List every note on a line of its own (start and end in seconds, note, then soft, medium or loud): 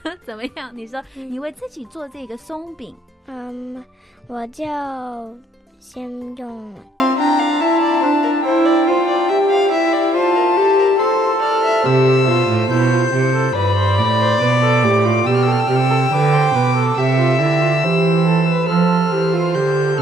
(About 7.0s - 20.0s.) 7.00 7.18 C4 medium
7.00 7.18 C6 medium
7.19 7.62 D4 medium
7.19 7.41 G5 medium
7.19 7.63 A#5 medium
7.39 7.62 F5 medium
7.60 8.04 E4 medium
7.60 7.81 E5 medium
7.60 8.44 A5 medium
7.81 8.01 D5 medium
8.02 8.44 D4 medium
8.02 8.10 C5 medium
8.23 8.31 A#4 medium
8.45 8.89 E4 medium
8.45 8.67 C5 medium
8.45 10.11 G5 medium
8.65 8.86 D5 medium
8.87 9.31 F4 medium
8.87 9.07 C5 medium
9.08 9.28 D5 medium
9.28 9.71 G4 medium
9.28 9.36 E5 medium
9.50 9.71 F5 medium
9.71 10.16 E4 medium
9.71 9.94 E5 medium
9.93 10.14 D5 medium
10.14 10.58 F4 loud
10.14 10.35 C5 medium
10.14 11.01 A5 medium
10.36 10.44 A#4 medium
10.57 10.98 G4 medium
10.57 10.78 A4 medium
10.78 10.86 A#4 medium
10.99 11.86 A4 medium
10.99 11.41 C5 medium
10.99 11.41 C6 medium
11.42 11.63 D5 medium
11.42 11.87 F6 medium
11.63 11.84 E5 medium
11.85 12.29 C3 medium
11.85 12.27 G4 medium
11.85 13.56 C5 medium
11.85 12.69 E6 medium
12.28 12.48 B2 medium
12.28 12.69 F4 medium
12.49 12.69 A2 medium
12.70 13.11 B2 medium
12.70 12.91 E4 medium
12.70 13.53 G6 medium
12.92 13.00 F4 medium
13.13 13.54 C3 medium
13.13 13.21 G4 medium
13.34 13.54 A4 medium
13.55 13.99 G2 medium
13.55 13.76 B4 medium
13.55 15.25 D5 medium
13.55 14.39 B5 medium
13.77 13.98 C5 medium
13.98 14.40 A2 medium
13.98 14.06 D5 medium
14.20 14.40 C5 medium
14.41 14.85 B2 medium
14.41 14.49 B4 medium
14.41 15.28 D6 medium
14.62 14.85 A4 medium
14.83 15.26 A2 medium
14.83 15.07 G4 medium
15.05 15.28 F4 medium
15.26 15.68 B2 medium
15.26 15.49 G4 medium
15.26 16.99 G5 medium
15.26 15.36 E6 medium
15.35 15.44 F6 medium
15.43 15.53 E6 medium
15.48 15.68 A4 medium
15.48 15.61 F6 medium
15.59 15.69 E6 medium
15.67 16.11 C3 medium
15.67 15.77 G4 medium
15.67 15.77 F6 medium
15.75 16.14 E6 medium
15.90 15.98 A4 medium
16.11 16.54 D3 medium
16.11 16.35 B4 medium
16.11 16.97 D6 medium
16.33 16.56 C5 medium
16.54 16.96 B2 medium
16.54 16.76 B4 medium
16.76 16.99 A4 medium
16.97 17.42 C3 medium
16.97 17.18 G4 medium
16.97 17.85 E5 medium
16.97 18.66 E6 medium
17.19 17.39 F4 medium
17.40 17.85 D3 medium
17.40 17.61 E4 medium
17.62 17.70 F4 medium
17.83 18.69 E3 medium
17.83 18.25 G4 medium
17.83 18.69 C5 medium
18.26 18.47 A4 medium
18.48 18.68 B4 medium
18.69 19.09 F3 medium
18.69 19.13 A4 medium
18.69 20.02 C5 medium
18.69 19.56 F6 medium
19.12 19.56 E3 medium
19.12 19.35 G4 medium
19.33 19.56 F4 medium
19.55 19.99 D3 medium
19.55 19.96 G4 medium
19.55 19.99 G6 medium
19.97 20.02 C3 medium
19.97 20.02 A4 medium
19.97 20.02 F6 medium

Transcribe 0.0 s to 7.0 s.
怎么样？你说你为自己做这个松饼？嗯，我就先用